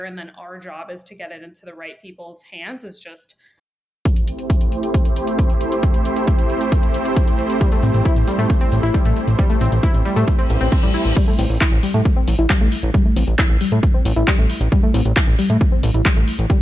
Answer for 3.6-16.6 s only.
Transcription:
4.05 supersaw synth A3 C4 E4 G4 C5, kick, closed hi-hat
4.16 closed hi-hat
4.28 closed hi-hat
4.39 closed hi-hat
4.50 kick, closed hi-hat
4.61 closed hi-hat
4.72 closed hi-hat
4.83 closed hi-hat
4.94 kick, closed hi-hat
5.05 closed hi-hat
5.16 closed hi-hat
5.27 closed hi-hat
5.39 kick, closed hi-hat
5.50 closed hi-hat
5.61 closed hi-hat
5.72 closed hi-hat
5.83 kick, closed hi-hat
5.94 closed hi-hat
6.05 closed hi-hat
6.16 closed hi-hat
6.27 kick, closed hi-hat
6.39 closed hi-hat
6.50 closed hi-hat
6.61 closed hi-hat
6.72 kick, closed hi-hat
6.83 closed hi-hat
6.94 closed hi-hat
7.05 closed hi-hat
7.16 kick, closed hi-hat
7.28 closed hi-hat
7.39 closed hi-hat
7.50 closed hi-hat
7.61 synth pluck G3, kick, closed hi-hat, shaker
7.72 synth pluck A3, closed hi-hat
7.83 analog synth bass A1, synth pluck C4, closed hi-hat, shaker
7.94 analog synth bass A1, closed hi-hat, shaker
8.05 synth pluck E4, kick, closed hi-hat, shaker
8.16 analog synth bass A1, closed hi-hat
8.27 synth pluck G3, closed hi-hat, shaker
8.38 analog synth bass A2, synth pluck A3, closed hi-hat, shaker
8.50 kick, closed hi-hat, shaker
8.61 synth pluck C4, closed hi-hat
8.71 analog synth bass A1, closed hi-hat, shaker
8.83 analog synth bass A1, synth pluck E4, closed hi-hat, shaker
8.94 synth pluck G3, kick, closed hi-hat, shaker
9.05 analog synth bass A1, synth pluck A3, closed hi-hat
9.16 closed hi-hat, shaker
9.28 analog synth bass A1, closed hi-hat, shaker
9.39 synth pluck G3, kick, closed hi-hat, shaker
9.50 synth pluck A3, closed hi-hat
9.61 analog synth bass A1, synth pluck C4, closed hi-hat, shaker
9.72 analog synth bass A1, closed hi-hat, shaker
9.83 synth pluck E4, kick, closed hi-hat, shaker
9.94 analog synth bass A1, closed hi-hat
10.05 synth pluck G3, closed hi-hat, shaker
10.16 analog synth bass A2, synth pluck A3, closed hi-hat, shaker
10.28 kick, closed hi-hat, reverse cymbal, shaker
10.39 synth pluck C4, closed hi-hat
10.50 analog synth bass A1, closed hi-hat, shaker
10.61 analog synth bass A1, synth pluck C4, closed hi-hat, shaker
10.71 synth pluck C4, kick, closed hi-hat, shaker
10.83 analog synth bass A1, synth pluck G3, closed hi-hat
10.94 synth pluck E4, closed hi-hat, shaker
11.05 analog synth bass A1, closed hi-hat, shaker
11.16 synth pluck G3, kick, closed hi-hat, crash
11.28 synth pluck A3
11.39 analog synth bass A1, synth pluck C4, open hi-hat
11.50 analog synth bass A1, closed hi-hat
11.61 synth pluck E4, kick, clap, closed hi-hat
11.72 analog synth bass A1
11.83 synth pluck G3, open hi-hat
11.94 analog synth bass A2, synth pluck A3, closed hi-hat
12.05 kick, closed hi-hat
12.16 synth pluck C4
12.28 analog synth bass A1, open hi-hat
12.39 analog synth bass A1, synth pluck E4, closed hi-hat
12.50 synth pluck G3, kick, clap, closed hi-hat
12.61 analog synth bass A1, synth pluck A3
12.72 open hi-hat
12.83 analog synth bass A1, closed hi-hat
12.94 synth pluck G3, kick, closed hi-hat
13.05 synth pluck A3
13.16 analog synth bass A1, synth pluck C4, open hi-hat
13.27 analog synth bass A1, closed hi-hat
13.39 synth pluck E4, kick, clap, closed hi-hat
13.50 analog synth bass A1
13.61 synth pluck G3, open hi-hat
13.72 analog synth bass A2, synth pluck A3, closed hi-hat
13.83 kick, closed hi-hat
13.94 synth pluck C4
14.05 analog synth bass A1, open hi-hat
14.16 analog synth bass A1, synth pluck E4, closed hi-hat
14.28 synth pluck G3, kick, clap, closed hi-hat
14.39 analog synth bass A1, synth pluck A3
14.50 open hi-hat
14.61 analog synth bass A1, closed hi-hat
14.72 synth pluck G3, kick, closed hi-hat
14.83 synth pluck A3
14.94 analog synth bass A1, synth pluck C4, open hi-hat
15.05 analog synth bass A1, closed hi-hat
15.16 synth pluck E4, kick, clap, closed hi-hat
15.28 analog synth bass A1
15.39 synth pluck G3, open hi-hat
15.50 analog synth bass A2, synth pluck A3, closed hi-hat
15.61 kick, closed hi-hat
15.72 synth pluck C4
15.83 analog synth bass A1, open hi-hat
15.94 analog synth bass A1, synth pluck E4, closed hi-hat
16.05 synth pluck G3, kick, clap, closed hi-hat
16.17 analog synth bass A1, synth pluck A3
16.28 open hi-hat
16.39 analog synth bass A1, closed hi-hat
16.50 synth pluck G3, kick, closed hi-hat

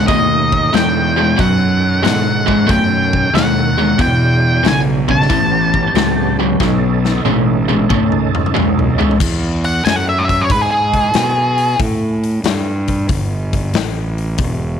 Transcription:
Already playing: tonewheel organ A3 C#4 D#4
0.07 fingered electric bass D#2, distorted electric guitar B2 A3, lead electric guitar D#5, kick, open hi-hat
0.52 kick
0.73 fingered electric bass E2, distorted electric guitar B2 G#3, lead electric guitar G5, snare, open hi-hat
1.17 distorted electric guitar B2 G#3
1.37 fingered electric bass F#2, distorted electric guitar B2 F#3, lead electric guitar F#5, kick, open hi-hat
1.42 tonewheel organ D#3 C#4 A4
2.02 fingered electric bass G#2, distorted electric guitar B2 G#3, lead electric guitar F#5, snare, open hi-hat
2.47 distorted electric guitar B2 G#3, kick
2.67 fingered electric bass F#2, distorted electric guitar B2 A3, lead electric guitar G5, kick, open hi-hat
3.13 kick
3.33 fingered electric bass D#2, distorted electric guitar B2 G#3, lead electric guitar F#5, snare, open hi-hat
3.78 distorted electric guitar B2 G#3
3.98 distorted electric guitar E2 B2, fingered electric bass E2, tonewheel organ F#3 G#3 D4, lead electric guitar G5, kick, open hi-hat
4.63 fingered electric bass B1, distorted electric guitar E2 C#3, snare, open hi-hat
4.68 lead electric guitar G#5
5.08 distorted electric guitar E2 C#3, lead electric guitar A5, kick
5.22 snare
5.29 fingered electric bass A1, distorted electric guitar A2 E3, tonewheel organ B3 C#4 G4, kick, open hi-hat
5.74 kick
5.94 fingered electric bass C#2, distorted electric guitar A2 F#3, snare, open hi-hat
6.39 distorted electric guitar A2 F#3
6.59 fingered electric bass B1, distorted electric guitar B2 F#3, tonewheel organ C#4 D#4 A4, kick, snare
7.05 snare
7.25 fingered electric bass A1, distorted electric guitar B2 G#3, high tom
7.69 distorted electric guitar B2 G#3, high tom
7.90 fingered electric bass C#2, distorted electric guitar B2 A3, kick, mid tom
8.12 mid tom
8.35 muted fingered electric bass stroke, mid tom
8.46 mid tom
8.55 fingered electric bass B1, distorted electric guitar B2 G#3, mid tom
8.79 floor tom
8.98 distorted electric guitar B2 G#3, muted fingered electric bass stroke, floor tom
9.11 floor tom
9.20 fingered electric bass E2, kick, crash
9.64 lead electric guitar F#5, open hi-hat
9.85 fingered electric bass F#2, lead electric guitar G#5, snare, open hi-hat
9.96 lead electric guitar F#5
10.09 lead electric guitar E5
10.19 lead electric guitar C#5
10.29 lead electric guitar E5, kick, open hi-hat
10.41 lead electric guitar C#5
10.50 fingered electric bass G#2, lead electric guitar B4, kick, open hi-hat
10.62 lead electric guitar G#4
10.71 lead electric guitar G#4
10.94 kick, open hi-hat
11.14 fingered electric bass B2, snare, open hi-hat
11.58 open hi-hat
11.79 fingered electric bass A2, kick, open hi-hat
12.24 open hi-hat
12.44 fingered electric bass G2, snare, open hi-hat
12.88 kick, open hi-hat
13.09 fingered electric bass G1, kick, open hi-hat
13.53 kick, open hi-hat
13.74 fingered electric bass A1, snare, open hi-hat
14.18 open hi-hat
14.38 fingered electric bass E1, kick, open hi-hat

